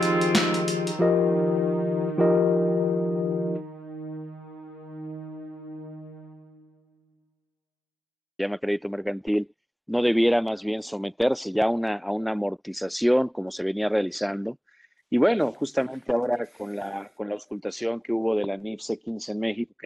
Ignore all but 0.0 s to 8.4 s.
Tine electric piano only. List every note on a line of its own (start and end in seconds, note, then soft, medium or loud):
0.00 0.89 F3 medium
0.00 0.89 F4 medium
0.00 0.90 G4 medium
0.00 0.90 G#4 medium
0.00 0.91 D#5 loud
0.99 2.07 F3 medium
0.99 2.07 F4 medium
0.99 2.08 G4 medium
0.99 2.08 A#4 medium
0.99 2.08 D#5 loud
2.18 3.54 F3 medium
2.18 3.54 F4 medium
2.18 3.55 G4 medium
2.18 3.55 A#4 medium
2.18 3.55 D#5 loud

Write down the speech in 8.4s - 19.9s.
llama crédito mercantil, no debiera más bien someterse ya a una, a una amortización como se venía realizando. Y bueno, justamente ahora con la, con la auscultación que hubo de la NIPSE 15 en México, que